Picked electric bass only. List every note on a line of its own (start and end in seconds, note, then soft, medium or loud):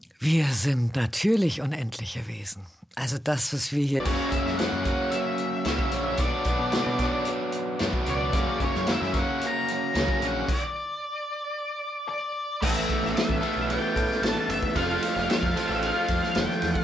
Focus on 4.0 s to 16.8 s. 4.06 4.16 F#1 medium
4.32 4.43 F#1 medium
4.46 4.67 F#2 medium
4.72 4.93 F#2 medium
5.66 5.76 C#2 medium
5.93 6.14 A#1 medium
6.18 6.29 B1 medium
6.45 6.56 B1 medium
6.59 6.80 B2 medium
6.86 7.07 B2 medium
7.81 7.91 F#2 medium
8.07 8.28 C#2 medium
8.33 8.44 F#1 medium
8.60 8.71 F#1 medium
8.76 8.96 F#2 medium
9.01 9.22 F#2 medium
9.95 10.06 C#2 medium
10.22 10.42 A#1 medium
12.63 12.83 A1 loud
13.02 13.13 A1 medium
13.29 13.39 A1 medium
13.57 13.77 B1 medium
13.96 14.06 A2 medium
14.22 14.33 A1 medium
14.48 14.59 F#1 medium
14.76 14.97 F1 medium
15.16 15.27 F1 loud
15.43 15.53 F1 medium
15.69 15.90 A1 medium
16.09 16.20 F2 medium
16.36 16.46 F1 medium
16.63 16.73 E2 medium